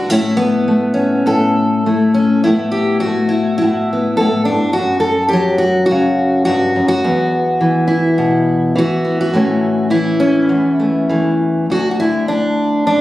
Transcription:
Already playing: D3
0.10 A2 A3 C#4 E4
0.37 B3
0.68 A3
0.94 C#4
1.26 A2 A4
1.86 A3 E4
2.14 C#4
2.44 A2 A3 E4
2.48 B3
2.72 G4
3.00 F#4
3.06 A3
3.29 E4
3.58 A2 E4
3.93 B3
4.17 A2 A4
4.45 G2 D4
4.73 F#4
4.79 F#2
5.00 A4
5.29 G4
5.33 F#3
5.58 F#4
5.86 F#4
5.91 C#3
6.45 G2 F#4
6.76 F#2
6.88 F#4
7.04 E2 B3
7.61 E3
7.88 E4
8.18 B2
8.76 E3 F#4
9.05 B3
9.21 F#4
9.33 A2 E3 A3 C#4
9.90 E3 E4
10.20 C#4
10.49 E2
10.80 A3
11.09 E3 A3
11.70 D2 F#4
11.91 F#4
12.00 D3 E4
12.28 D4
12.87 D4

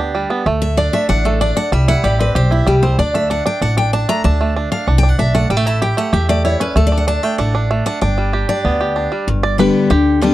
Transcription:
Already playing: D2 B3 G4
0.00 D4
0.15 G3
0.30 B3
0.46 D2 A3
0.62 E5
0.77 D4 D5
0.93 A3 E5
1.09 A1 D4 F#5
1.25 A3 A4
1.41 D4 D5
1.57 D4 F#5
1.72 C2 G3 E5
1.88 E4 F#5
2.04 A1 G4 D5
2.19 C4 B4
2.35 B1 G4 C5
2.51 E4
2.67 C2 G3 G4
2.83 C4 C5
2.98 D2 D4 D5
3.14 A3 E5
3.30 D4 F#5
3.46 D4 G5
3.61 A1 D4 F#5
3.77 D4 G5
3.93 D4 A5
4.09 A3 A#5
4.24 D2 D4 A5
4.41 A3
4.56 D4
4.72 D4 F5
4.87 C2 D4 F#5
4.98 G5
5.03 D4
5.09 F#5
5.19 B1 D4 E5
5.35 A3 F#5
5.50 A1 G3 G5
5.57 A3
5.66 E4 A5
5.82 G4 G5
5.97 A3 F#5
6.13 E2 G4 E5
6.29 A3 D5
6.45 E4 C#5
6.60 C#4 B4
6.75 D2 A3 A4
6.87 D5
6.92 D4
6.98 F#5
7.07 D4 A5
7.23 A3 G5
7.38 A1 D4 F#5
7.55 D4
7.71 A3
7.86 D4 F#5
8.01 G1 D4 G5
8.18 G3
8.33 G4
8.49 D4 D5
8.65 D2 B3
8.80 G4
8.96 D4
9.12 G3
9.28 G1 G2
9.43 D5
9.58 D3 G3 B3 G4 B4
9.90 D2 D3 G4
10.21 D3 G3 B3 D4 G4

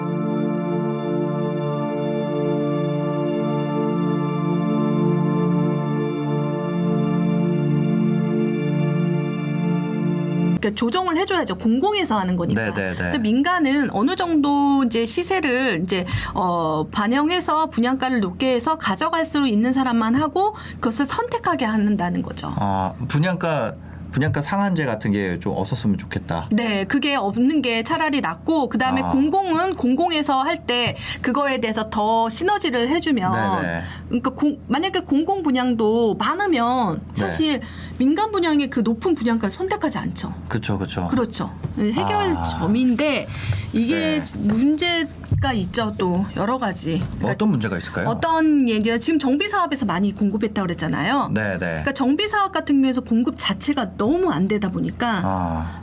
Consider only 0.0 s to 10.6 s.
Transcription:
Already playing: D3 F3 A3 F4 A4 D5 D6
9.42 D5 D6
10.47 D5

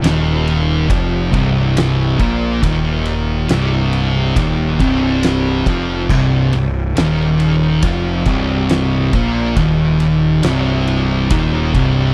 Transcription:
0.03 D#1 D#2 D#3, snare, ride
0.48 ride
0.89 F1 F2 F3, kick, ride
1.33 C1 C2 C3, kick, ride
1.77 snare, ride
2.19 A#1 A#2 A#3, kick, ride
2.63 D#1 D#2 D#3, kick, ride
3.05 ride
3.49 C1 C2 C3, snare, ride
3.93 ride
4.36 D#1 D#2 D#3, kick, ride
4.80 C1 C2 C3, kick, ride
5.23 snare, ride
5.66 F1 F2 F3, kick, ride
6.09 C1 C2 C3, kick, crash
6.53 C1 C2, ride
6.95 D#1 D#2 D#3, snare, ride
7.40 ride
7.82 F1 F2 F3, kick, ride
8.26 C1 C2 C3, kick, ride
8.69 snare, ride
9.13 A#1 A#2 A#3, kick, ride
9.56 D#1 D#2 D#3, kick, ride
10.00 ride
10.43 C1 C2 C3, snare, ride
10.87 ride
11.30 D#1 D#2 D#3, kick, ride
11.74 C1 C2 C3, kick, ride

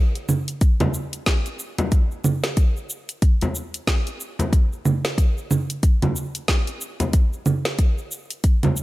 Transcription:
0.15 closed hi-hat, shaker
0.29 low conga, shaker
0.48 closed hi-hat, shaker
0.61 kick, closed hi-hat, shaker
0.80 closed hi-hat, low conga, frame drum, shaker
0.94 shaker
1.13 closed hi-hat, shaker
1.26 kick, snare, closed hi-hat, shaker
1.46 closed hi-hat, shaker
1.59 shaker
1.78 closed hi-hat, frame drum, shaker
1.92 kick, closed hi-hat, shaker
2.11 shaker
2.24 low conga, shaker
2.44 snare, closed hi-hat, shaker
2.57 kick, closed hi-hat, shaker
2.77 shaker
2.90 shaker
3.09 closed hi-hat, shaker
3.22 kick, closed hi-hat, shaker
3.41 closed hi-hat, frame drum, shaker
3.55 shaker
3.74 closed hi-hat, shaker
3.87 kick, snare, closed hi-hat, shaker
4.07 closed hi-hat, shaker
4.21 shaker
4.39 closed hi-hat, frame drum, shaker
4.53 kick, closed hi-hat, shaker
4.73 shaker
4.85 low conga, shaker
5.05 snare, closed hi-hat, shaker
5.18 kick, closed hi-hat, shaker
5.38 shaker
5.51 low conga, shaker
5.70 closed hi-hat, shaker
5.83 kick, closed hi-hat, shaker
6.02 closed hi-hat, low conga, frame drum, shaker
6.16 shaker
6.35 closed hi-hat, shaker
6.48 kick, snare, closed hi-hat, shaker
6.67 closed hi-hat, shaker
6.81 shaker
7.00 closed hi-hat, frame drum, shaker
7.13 kick, closed hi-hat, shaker
7.33 shaker
7.46 low conga, shaker
7.65 snare, closed hi-hat, shaker
7.79 kick, closed hi-hat, shaker
7.98 shaker
8.11 shaker
8.30 closed hi-hat, shaker
8.44 kick, closed hi-hat, shaker
8.63 closed hi-hat, low conga, frame drum, shaker
8.77 shaker

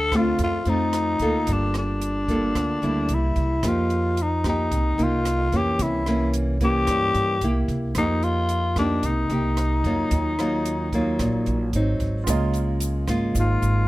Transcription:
Already playing: D2 D3 A4
0.12 A3 C4 F4, kick, cross-stick, closed hi-hat
0.16 F4
0.39 F2, kick, closed hi-hat
0.44 F4
0.65 F2 A3 C4 F4, closed hi-hat
0.70 D#4
0.93 cross-stick, closed hi-hat
1.19 D2 A#3 F4 A4, kick, closed hi-hat
1.47 G1 G3, kick, closed hi-hat
1.52 D4
1.74 cross-stick, closed hi-hat
1.78 D4
2.02 closed hi-hat
2.28 A#3 F4 A4, kick, closed hi-hat
2.55 D2 D3, kick, cross-stick, closed hi-hat
2.82 D2 G3 A#3 E4, closed hi-hat
3.09 C2, closed hi-hat
3.14 E4
3.36 C2, kick, closed hi-hat
3.63 F2 F3 A#3 D#4 G4, kick, cross-stick, closed hi-hat
3.68 F4
3.90 closed hi-hat
4.17 closed hi-hat
4.22 D#4
4.44 A#3 D#4 G4, kick, cross-stick, closed hi-hat
4.49 D#4
4.71 C2 C3, kick, closed hi-hat
4.98 C2 A#3 D#4 G4, closed hi-hat
5.03 F4
5.25 cross-stick, closed hi-hat
5.52 F2 E3 A#3 C#4, kick, closed hi-hat
5.57 G4
5.79 C2 C3 E4, kick, closed hi-hat
6.06 E3 A#3 C#4, cross-stick, closed hi-hat
6.34 closed hi-hat
6.61 E3 A#3 C#4 G4, kick, closed hi-hat
6.87 G2, kick, cross-stick, closed hi-hat
7.14 G2, closed hi-hat
7.41 C2 A#3 E4 G4, closed hi-hat
7.68 C2, kick, closed hi-hat
7.95 F2 F3 A#3 D#4 G4, kick, cross-stick, closed hi-hat
8.23 F4, closed hi-hat
8.49 closed hi-hat
8.76 A#3 D4 D#4 G4, kick, cross-stick, closed hi-hat
9.03 C2 C3 D#4, kick, closed hi-hat
9.30 C2 A#3 D#4 G4, closed hi-hat
9.57 cross-stick, closed hi-hat
9.84 F2 F#3 A#3 F4, kick, closed hi-hat
10.11 D#2 D#3, kick, closed hi-hat
10.39 F#3 A#3 F4, cross-stick, closed hi-hat
10.66 closed hi-hat
10.93 F#3 A#3 F4, kick, closed hi-hat
11.19 A#1 A#2, kick, cross-stick, closed hi-hat
11.46 A#1, closed hi-hat
11.73 G#1 F#3 C4 D#4, closed hi-hat
12.00 G#1, kick, closed hi-hat
12.24 C#2 G#3 F4 G#4, kick, cross-stick, closed hi-hat, shaker
12.28 C#3 A#3 F4 A#4 D#5
12.54 closed hi-hat, shaker
12.80 closed hi-hat, shaker
13.07 G#1 G#3 A#3 F4, kick, cross-stick, closed hi-hat, shaker
13.35 G#1 G#2, kick, closed hi-hat, shaker
13.40 F4
13.62 G#1, closed hi-hat, shaker

